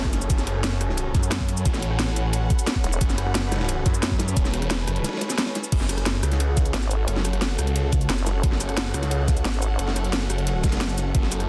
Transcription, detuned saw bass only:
0.00 0.28 F#1 medium
0.30 1.13 F#1 loud
1.15 1.64 F#2 medium
1.65 2.49 A1 loud
3.01 3.84 F#1 loud
3.86 4.35 F#2 loud
4.37 4.86 E1 loud
4.87 5.04 F#1 loud
5.72 6.22 F#1 medium
6.23 6.73 C#2 loud
7.08 7.57 F#1 medium
7.59 8.08 C#2 medium
8.43 8.93 F#1 loud
8.94 9.44 C#2 medium
9.79 10.28 F#1 loud
10.30 10.62 F#1 medium
10.64 11.13 F#1 loud
11.15 11.48 F#1 loud

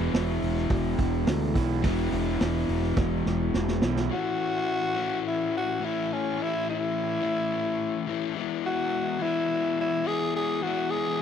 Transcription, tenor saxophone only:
4.13 5.22 F#4 loud
5.27 5.52 E4 medium
5.57 5.87 F#4 loud
5.85 6.14 E4 medium
6.13 6.44 C#4 medium
6.42 6.69 E4 loud
6.70 8.34 E4 medium
8.66 9.24 F#4 loud
9.22 9.79 E4 loud
9.81 10.09 E4 loud
10.07 10.35 G#4 loud
10.36 10.64 G#4 medium
10.62 10.92 F#4 medium
10.90 11.21 G#4 loud

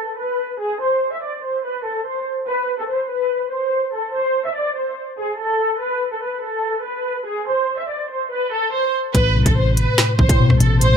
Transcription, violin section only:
0.00 0.16 A4 medium
0.18 0.58 B4 medium
0.60 0.79 G#4 medium
0.81 1.11 C5 loud
1.12 1.22 E5 medium
1.23 1.42 D5 medium
1.44 1.63 C5 medium
1.65 1.84 B4 medium
1.86 2.04 A4 medium
2.06 2.25 C5 medium
2.48 2.77 B4 loud
2.79 2.89 A4 medium
2.89 3.08 C5 medium
3.10 3.49 B4 medium
3.52 3.91 C5 medium
3.94 4.13 A4 medium
4.15 4.44 C5 loud
4.46 4.55 E5 medium
4.57 4.75 D5 medium
4.77 4.96 C5 medium
5.18 5.37 G#4 medium
5.40 5.79 A4 loud
5.81 6.11 B4 loud
6.13 6.22 A4 medium
6.23 6.42 B4 medium
6.44 6.83 A4 medium
6.85 7.24 B4 medium
7.27 7.46 G#4 medium
7.48 7.77 C5 loud
7.79 7.89 E5 medium
7.90 8.08 D5 medium
8.11 8.29 C5 medium
8.32 8.50 B4 medium
8.52 8.71 A4 medium
8.73 8.92 C5 medium
9.14 9.44 B4 loud
9.46 9.55 A4 medium
9.56 9.75 C5 medium
9.77 10.16 B4 medium
10.18 10.58 C5 medium
10.61 10.79 A4 medium
10.81 10.97 C5 loud

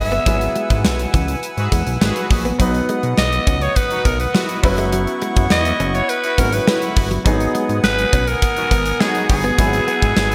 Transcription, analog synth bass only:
0.00 0.19 G1 medium
0.26 0.48 G#1 loud
0.70 0.86 G#2 loud
0.84 1.07 B1 medium
1.14 1.36 C#2 medium
1.57 1.69 G#2 medium
1.72 1.83 E2 medium
1.87 1.98 B1 medium
2.01 2.12 G#1 medium
2.31 2.52 A#1 medium
2.60 2.82 B1 loud
3.03 3.14 B2 medium
3.18 3.40 B1 medium
3.47 3.69 C#2 medium
4.05 4.27 B1 loud
4.63 5.07 F#1 medium
5.36 5.47 F#2 medium
5.51 5.73 E2 loud
5.80 6.02 F#1 medium
6.38 6.60 G#1 loud
6.97 7.18 G1 medium
7.26 7.48 G#1 loud
7.69 7.80 G#2 loud
7.84 8.06 G#1 medium
8.13 8.35 B1 medium
8.71 8.93 G#1 loud
9.29 9.51 G1 medium
9.59 9.80 G#1 loud
10.02 10.13 G#2 loud
10.17 10.34 G#1 loud

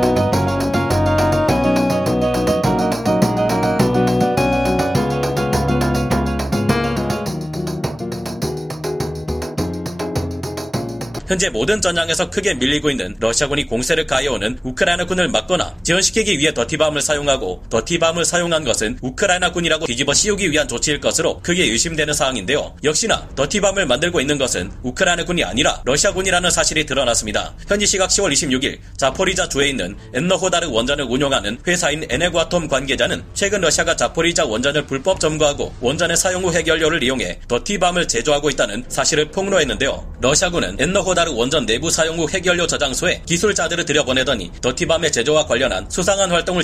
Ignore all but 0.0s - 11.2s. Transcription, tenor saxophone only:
0.00 0.34 B3 loud
0.32 0.92 C#4 medium
0.90 1.50 D#4 loud
1.48 1.99 C#4 loud
1.99 2.08 C#4 medium
2.06 2.63 B3 loud
2.63 3.23 A#3 medium
3.22 3.51 G#3 medium
3.49 3.80 A#3 medium
3.79 4.36 B3 loud
4.37 4.97 C#4 medium
4.95 6.41 B3 medium
6.69 6.98 A#3 loud
6.97 7.26 G#3 medium

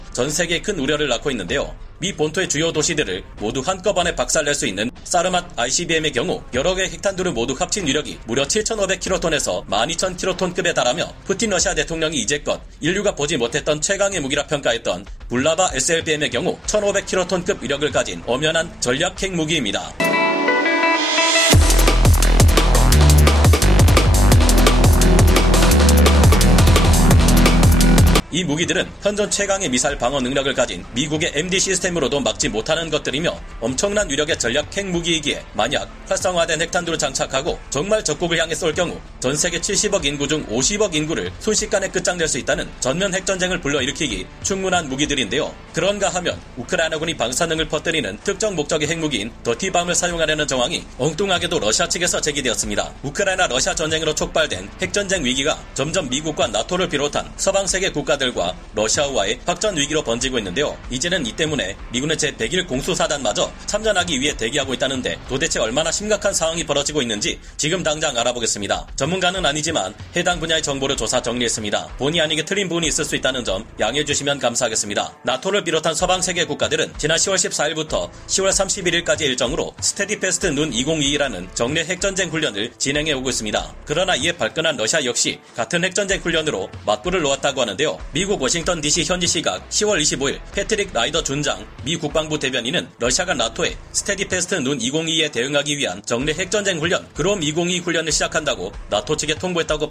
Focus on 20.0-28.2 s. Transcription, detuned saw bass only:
20.00 20.13 E1 loud
21.53 22.38 E1 medium
22.40 22.91 E1 loud
22.92 23.43 D2 loud
23.62 24.30 G1 loud
24.32 25.18 E1 medium
25.19 25.70 E1 loud
25.71 26.22 D2 loud
26.24 26.85 E1 loud
26.85 27.09 D#1 loud
27.11 27.97 E1 medium
27.98 28.20 E1 loud

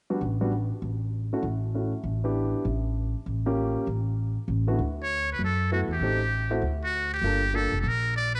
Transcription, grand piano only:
0.10 0.20 G3 medium
0.10 0.20 B3 medium
0.10 0.20 D4 medium
0.10 0.20 F#4 medium
0.41 0.51 G3 medium
0.41 0.51 B3 medium
0.41 0.51 D4 medium
0.41 0.51 F#4 medium
1.33 1.43 A3 medium
1.33 1.43 C#4 soft
1.33 1.43 E4 medium
1.33 1.43 F#4 medium
1.74 1.91 A3 soft
1.74 1.91 C#4 soft
1.74 1.91 E4 soft
1.74 1.92 F#4 soft
2.24 2.63 B3 medium
2.24 2.63 D4 medium
2.24 2.64 E4 medium
2.24 2.64 G4 medium
3.46 3.85 A#3 medium
3.46 3.86 C#4 medium
3.46 3.86 F4 medium
3.46 3.86 G4 medium
4.67 4.78 D3 medium
4.67 4.78 A3 medium
4.67 4.78 B3 medium
4.67 4.78 E4 medium
4.67 4.78 F#4 medium
5.71 5.88 A3 medium
5.71 5.88 B3 medium
5.71 5.88 E4 soft
5.71 5.88 F#4 medium
6.02 6.19 A3 medium
6.02 6.19 C4 soft
6.02 6.19 D#4 soft
6.02 6.19 G4 medium
6.50 6.61 A3 medium
6.50 6.61 C4 medium
6.50 6.61 E4 medium
6.50 6.61 F#4 medium
7.24 7.40 A#3 soft
7.24 7.40 D4 soft
7.24 7.40 F4 soft
7.24 7.40 A4 medium
7.53 7.70 A#3 soft
7.53 7.71 D4 soft
7.53 7.70 F4 soft
7.53 7.71 A4 medium

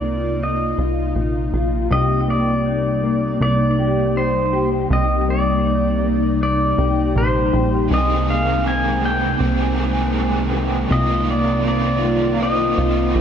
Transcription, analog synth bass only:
0.00 0.74 C2 loud
0.78 1.14 C2 medium
1.16 1.51 A#1 medium
1.53 1.89 A#1 medium
1.91 3.37 C2 loud
3.41 4.87 C2 loud
4.90 6.74 C2 loud
6.78 7.14 C2 loud
7.16 7.51 A#1 loud
7.53 7.89 A#1 loud
7.91 9.37 C2 loud
9.40 10.87 C2 loud
10.91 12.74 C2 loud
12.78 13.14 C2 medium
13.15 13.21 A#1 medium

